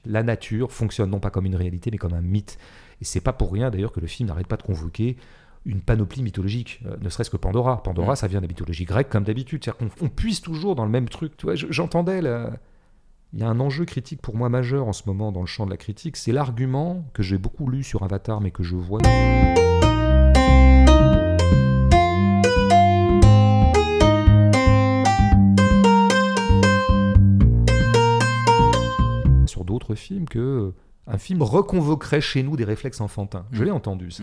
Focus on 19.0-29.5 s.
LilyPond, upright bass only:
\new Staff \with { instrumentName = "Upright bass" } { \clef bass \time 4/4 \key g \phrygian \tempo 4 = 115 bes,,8. f,8. bes,,8 c,8 r16 c,4 c,16 | f,8. c,8. f,8 g,8 r16 g,4 g,16 | aes,8. ees,8. aes,8 aes,8 r16 aes,4 aes,16 | g,8. g4. g,8 r16 g,8 g,8 |
bes,,8. bes,4. bes,,8 r16 bes,,8 c,8 | }